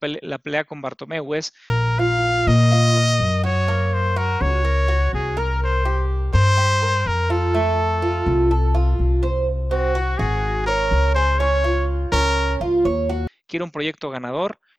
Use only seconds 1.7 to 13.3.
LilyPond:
<<
  \new Staff \with { instrumentName = "Trumpet" } { \time 4/4 \key bes \minor \tempo 4 = 124 bes'8 f''4 ees''2 des''8~ | des''8 c''8 bes'8 des''4. aes'8 bes'8 | c''4 r8 c''4. bes'8 a'8~ | a'2. r4 |
r8 ges'4 aes'4 bes'4 c''8 | des''4 r8 bes'4 r4. | }
  \new Staff \with { instrumentName = "Cuban tres" } { \time 4/4 \key bes \minor bes'8 f'4 bes'8 f'8 bes'4 ges'8 | bes4 ges'4 bes'8 ges'4 bes'8~ | bes'8 g'4 bes'8 g'8 bes'4 f'8 | a4 f'4 a'8 f'4 c''8 |
r8 c'8 ges'8 ges'4 des''4 aes'8 | des'8 f'4 des'4 f'8 des''8 ges'8 | }
  \new Staff \with { instrumentName = "Upright bass" } { \clef bass \time 4/4 \key bes \minor bes,,4. bes,4. ges,4~ | ges,4. des,4. c,4~ | c,4. g,4. f,4~ | f,4. c,4. c,4~ |
c,4. aes,,4. des,4~ | des,4. des,4 des,8 ees,4 | }
>>